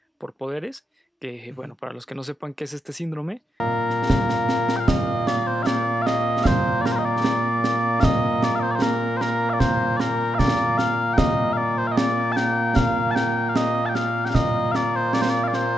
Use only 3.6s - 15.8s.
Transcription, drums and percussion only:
3.90 snare soft
4.10 concert bass drum medium
4.10 snare loud
4.29 snare medium
4.49 snare medium
4.69 snare medium
4.88 concert bass drum medium
4.88 snare loud
5.27 snare medium
5.67 snare loud
6.07 snare medium
6.45 concert bass drum medium
6.45 snare loud
6.86 snare medium
7.24 snare loud
7.64 snare medium
8.03 concert bass drum medium
8.03 snare loud
8.43 snare medium
8.82 snare loud
9.21 snare medium
9.60 concert bass drum medium
9.60 snare medium
10.00 snare medium
10.39 concert bass drum medium
10.39 snare loud
10.79 snare medium
11.18 concert bass drum medium
11.18 snare loud
11.97 snare loud
12.37 snare medium
12.76 concert bass drum medium
12.76 snare loud
13.16 snare medium
13.56 snare medium
13.95 snare medium
14.35 concert bass drum medium
14.35 snare medium
14.75 snare medium
15.13 snare medium
15.53 snare medium

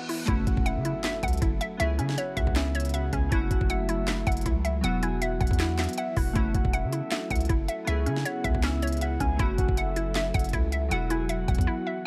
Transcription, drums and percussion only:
0.09 open hi-hat medium
0.28 kick loud
0.28 closed hi-hat medium
0.47 kick loud
0.47 closed hi-hat medium
0.57 kick loud
0.66 closed hi-hat medium
0.85 closed hi-hat medium
1.04 snare loud
1.04 clap loud
1.04 closed hi-hat medium
1.23 kick medium
1.23 closed hi-hat medium
1.28 closed hi-hat medium
1.33 closed hi-hat medium
1.37 closed hi-hat soft
1.42 kick loud
1.42 closed hi-hat medium
1.61 closed hi-hat medium
1.80 closed hi-hat medium
1.99 closed hi-hat medium
2.09 snare medium
2.18 closed hi-hat medium
2.37 kick loud
2.37 closed hi-hat medium
2.47 kick loud
2.56 snare loud
2.56 clap loud
2.56 closed hi-hat medium
2.75 closed hi-hat medium
2.80 closed hi-hat medium
2.85 closed hi-hat medium
2.89 closed hi-hat soft
2.94 closed hi-hat medium
3.13 kick loud
3.13 closed hi-hat medium
3.32 kick loud
3.32 closed hi-hat medium
3.51 kick medium
3.51 closed hi-hat medium
3.61 kick loud
3.70 closed hi-hat medium
3.89 closed hi-hat medium
4.07 snare loud
4.07 clap medium
4.07 closed hi-hat medium
4.27 kick medium
4.27 closed hi-hat medium
4.32 closed hi-hat medium
4.37 closed hi-hat medium
4.41 closed hi-hat soft
4.46 kick loud
4.46 closed hi-hat medium
4.65 closed hi-hat medium
4.84 closed hi-hat medium
5.03 closed hi-hat medium
5.22 closed hi-hat medium
5.41 kick loud
5.41 closed hi-hat soft
5.47 kick loud
5.47 closed hi-hat medium
5.53 closed hi-hat medium
5.59 snare loud
5.59 clap loud
5.59 closed hi-hat medium
5.78 snare loud
5.78 clap medium
5.78 closed hi-hat medium
5.84 closed hi-hat medium
5.89 closed hi-hat medium
5.93 closed hi-hat medium
5.98 closed hi-hat medium
6.17 kick loud
6.17 open hi-hat medium
6.36 kick loud
6.36 closed hi-hat medium
6.54 kick loud
6.54 closed hi-hat medium
6.65 kick loud
6.74 closed hi-hat medium
6.93 closed hi-hat medium
7.11 snare loud
7.11 clap loud
7.11 closed hi-hat medium
7.30 kick loud
7.30 closed hi-hat medium
7.36 closed hi-hat medium
7.41 closed hi-hat medium
7.45 closed hi-hat soft
7.49 kick loud
7.49 closed hi-hat medium
7.68 closed hi-hat medium
7.87 closed hi-hat medium
8.06 closed hi-hat medium
8.16 snare medium
8.25 closed hi-hat medium
8.44 kick loud
8.44 closed hi-hat medium
8.55 kick loud
8.63 snare loud
8.63 clap loud
8.63 closed hi-hat medium
8.82 closed hi-hat medium
8.87 closed hi-hat medium
8.92 closed hi-hat medium
8.97 closed hi-hat soft
9.01 closed hi-hat medium
9.20 kick loud
9.20 closed hi-hat medium
9.39 kick loud
9.39 closed hi-hat medium
9.58 kick loud
9.58 closed hi-hat medium
9.69 kick loud
9.77 closed hi-hat medium
9.96 closed hi-hat medium
10.15 snare loud
10.15 clap loud
10.15 closed hi-hat medium
10.34 kick loud
10.34 closed hi-hat medium
10.39 closed hi-hat medium
10.44 closed hi-hat medium
10.49 closed hi-hat soft
10.53 kick loud
10.53 closed hi-hat medium
10.72 closed hi-hat medium
10.91 closed hi-hat medium
11.10 closed hi-hat medium
11.29 closed hi-hat medium
11.48 kick loud
11.48 closed hi-hat soft
11.55 kick loud
11.55 closed hi-hat medium
11.61 closed hi-hat medium

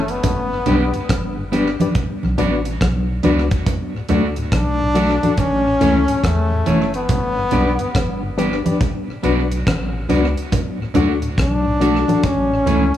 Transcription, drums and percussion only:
0.08 closed hi-hat medium
0.23 kick loud
0.23 closed hi-hat loud
0.23 low conga medium
0.66 closed hi-hat medium
0.66 low conga medium
0.94 closed hi-hat medium
1.09 kick loud
1.09 cross-stick loud
1.09 closed hi-hat medium
1.09 high conga medium
1.52 closed hi-hat medium
1.52 high conga medium
1.80 closed hi-hat medium
1.80 high conga medium
1.95 kick loud
1.95 closed hi-hat medium
1.95 low conga medium
2.23 high conga medium
2.38 closed hi-hat medium
2.38 low conga medium
2.65 closed hi-hat medium
2.81 kick loud
2.81 cross-stick loud
2.81 closed hi-hat medium
2.81 high conga medium
3.23 closed hi-hat medium
3.23 high conga medium
3.23 low conga medium
3.51 kick loud
3.51 closed hi-hat medium
3.66 kick loud
3.66 closed hi-hat loud
3.66 low conga medium
4.09 closed hi-hat medium
4.09 low conga medium
4.36 closed hi-hat medium
4.52 kick loud
4.52 cross-stick loud
4.52 closed hi-hat medium
4.52 high conga medium
4.95 closed hi-hat medium
4.95 high conga medium
5.23 closed hi-hat medium
5.23 high conga medium
5.37 kick loud
5.37 closed hi-hat medium
5.37 low conga medium
5.81 closed hi-hat medium
5.81 low conga medium
6.08 closed hi-hat medium
6.24 kick medium
6.24 cross-stick loud
6.24 closed hi-hat medium
6.24 high conga medium
6.66 closed hi-hat medium
6.66 low conga medium
6.94 closed hi-hat medium
7.09 kick loud
7.09 closed hi-hat loud
7.09 low conga medium
7.51 closed hi-hat medium
7.51 low conga medium
7.79 closed hi-hat medium
7.94 kick loud
7.94 cross-stick loud
7.94 closed hi-hat loud
7.94 high conga medium
8.38 closed hi-hat medium
8.38 high conga medium
8.66 closed hi-hat medium
8.66 high conga medium
8.81 kick loud
8.81 closed hi-hat medium
8.81 low conga medium
9.23 closed hi-hat medium
9.23 low conga medium
9.51 closed hi-hat medium
9.66 kick loud
9.66 cross-stick loud
9.66 closed hi-hat medium
9.66 high conga medium
10.09 closed hi-hat medium
10.09 low conga medium
10.37 closed hi-hat medium
10.52 kick loud
10.52 closed hi-hat loud
10.52 low conga medium
10.94 closed hi-hat medium
10.94 low conga medium
11.22 closed hi-hat medium
11.38 kick loud
11.38 cross-stick loud
11.38 closed hi-hat medium
11.38 high conga medium
11.81 closed hi-hat medium
11.81 high conga medium
12.08 closed hi-hat medium
12.08 high conga medium
12.23 kick loud
12.23 closed hi-hat medium
12.23 low conga medium
12.66 closed hi-hat medium
12.66 low conga medium

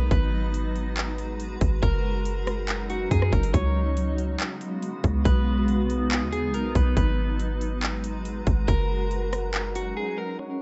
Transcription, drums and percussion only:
0.11 kick loud
0.11 closed hi-hat medium
0.54 closed hi-hat medium
0.76 closed hi-hat medium
0.97 clap loud
0.97 closed hi-hat medium
1.18 closed hi-hat medium
1.40 closed hi-hat medium
1.61 kick loud
1.61 closed hi-hat medium
1.83 kick loud
1.83 closed hi-hat medium
2.25 closed hi-hat medium
2.47 cross-stick loud
2.47 closed hi-hat medium
2.68 clap loud
2.68 closed hi-hat medium
2.90 closed hi-hat medium
3.11 kick medium
3.11 closed hi-hat medium
3.22 cross-stick medium
3.32 kick loud
3.32 closed hi-hat medium
3.43 closed hi-hat medium
3.54 kick loud
3.54 closed hi-hat medium
3.97 closed hi-hat medium
4.18 closed hi-hat medium
4.40 clap loud
4.40 closed hi-hat medium
4.61 closed hi-hat medium
4.82 closed hi-hat medium
5.04 kick loud
5.04 closed hi-hat medium
5.25 kick loud
5.25 closed hi-hat medium
5.68 closed hi-hat medium
5.90 closed hi-hat medium
6.11 clap loud
6.11 closed hi-hat medium
6.32 closed hi-hat medium
6.54 closed hi-hat medium
6.75 kick loud
6.75 closed hi-hat medium
6.97 kick loud
6.97 closed hi-hat medium
7.39 closed hi-hat medium
7.61 closed hi-hat medium
7.82 clap loud
7.82 closed hi-hat medium
8.04 closed hi-hat medium
8.25 closed hi-hat medium
8.47 kick loud
8.47 closed hi-hat medium
8.68 kick loud
8.68 closed hi-hat medium
9.11 closed hi-hat medium
9.33 cross-stick loud
9.33 closed hi-hat medium
9.54 clap loud
9.54 closed hi-hat medium
9.75 closed hi-hat medium

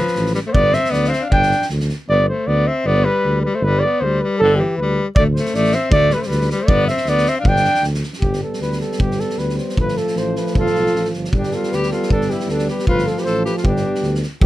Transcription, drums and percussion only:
0.07 snare soft
0.15 snare soft
0.26 snare soft
0.34 snare soft
0.55 kick loud
0.73 snare soft
0.84 snare soft
0.93 snare soft
1.04 snare soft
1.13 snare soft
1.32 kick loud
1.42 snare soft
1.51 snare soft
1.62 snare soft
1.69 snare soft
1.80 snare soft
1.89 snare soft
5.16 kick loud
5.36 snare soft
5.45 snare soft
5.54 snare soft
5.64 snare soft
5.72 snare soft
5.92 kick loud
6.10 snare soft
6.22 snare soft
6.31 snare soft
6.41 snare soft
6.50 snare soft
6.68 kick loud
6.88 snare soft
6.97 snare soft
7.06 snare soft
7.18 snare soft
7.26 snare soft
7.45 kick medium
7.56 snare soft
7.64 snare soft
7.74 snare soft
7.83 snare soft
7.94 snare soft
8.03 snare soft
8.13 snare soft
8.22 kick medium
8.33 snare soft
8.53 snare soft
8.62 snare soft
8.72 snare soft
8.80 snare soft
8.92 snare soft
9.00 kick medium
9.11 snare soft
9.19 snare soft
9.30 snare soft
9.38 snare soft
9.49 snare soft
9.58 snare soft
9.69 snare soft
9.77 kick medium
9.88 snare soft
9.97 snare soft
10.07 snare soft
10.16 snare soft
10.36 snare soft
10.46 snare soft
10.55 kick medium
10.66 snare soft
10.75 snare soft
10.86 snare soft
10.95 snare soft
11.05 snare soft
11.13 snare soft
11.24 snare soft
11.33 kick medium
11.43 snare soft
11.51 snare soft
11.63 snare soft
11.72 snare soft
11.83 snare soft
11.91 snare soft
12.03 snare soft
12.10 kick medium
12.21 snare soft
12.30 snare soft
12.40 snare soft
12.49 snare soft
12.58 snare soft
12.68 snare soft
12.79 snare soft
12.87 kick medium
12.98 snare soft
13.07 snare soft
13.17 snare soft
13.26 snare soft
13.45 snare soft
13.57 snare soft
13.65 kick medium
13.76 snare soft
13.95 snare soft
14.03 snare soft
14.15 snare soft
14.22 snare soft
14.41 kick loud

